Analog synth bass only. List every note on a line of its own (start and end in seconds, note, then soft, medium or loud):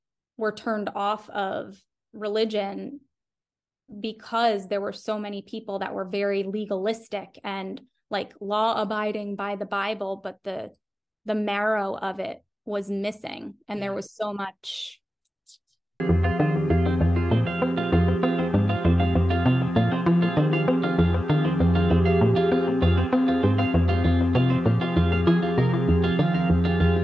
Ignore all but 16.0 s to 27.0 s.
16.09 16.31 F2 medium
16.40 16.69 D#3 medium
16.70 16.99 F2 medium
17.01 17.30 F2 medium
17.31 17.44 A#2 medium
17.62 17.91 C4 medium
17.92 18.14 F2 loud
18.23 18.52 C4 medium
18.54 18.75 G#2 medium
18.85 19.14 F2 loud
19.15 19.44 F2 medium
19.46 19.67 C3 loud
19.76 19.89 A#2 medium
20.06 20.28 F3 medium
20.37 20.66 D#3 loud
20.68 20.97 C4 medium
20.98 21.20 F2 medium
21.29 21.58 D#3 medium
21.60 21.89 F2 medium
21.91 22.20 F2 medium
22.21 22.34 A#2 medium
22.51 22.81 C4 medium
22.82 23.04 F2 loud
23.13 23.42 C4 medium
23.44 23.65 G#2 medium
23.74 24.03 F2 loud
24.05 24.34 F2 medium
24.35 24.57 C3 loud
24.66 24.79 A#2 medium
24.96 25.26 F2 medium
25.27 25.40 F3 medium
25.58 25.87 C3 medium
25.88 26.10 F2 medium
26.19 26.48 D#3 medium
26.50 26.79 F2 medium
26.80 27.04 F2 medium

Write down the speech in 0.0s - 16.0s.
were turned off of religion because there were so many people that were very legalistic and like law abiding by the Bible, but the the marrow of it was missing, and there was so much